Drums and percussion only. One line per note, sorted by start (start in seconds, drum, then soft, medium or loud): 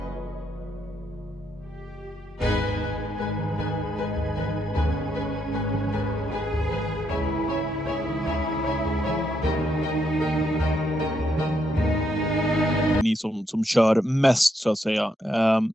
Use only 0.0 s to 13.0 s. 2.41 concert bass drum medium
2.41 taiko medium
2.41 crash medium
3.39 taiko mid soft
3.59 taiko medium
4.17 taiko medium
4.38 taiko mid medium
4.77 taiko medium
5.74 taiko mid soft
5.94 taiko medium
6.52 taiko medium
6.72 taiko mid medium
7.10 taiko medium
8.08 taiko mid soft
8.27 taiko medium
8.86 taiko medium
9.05 taiko mid medium
9.44 taiko medium
10.41 taiko mid soft
10.60 taiko medium
11.18 taiko medium
11.38 taiko mid medium
11.77 taiko loud
12.74 taiko mid medium
12.93 taiko medium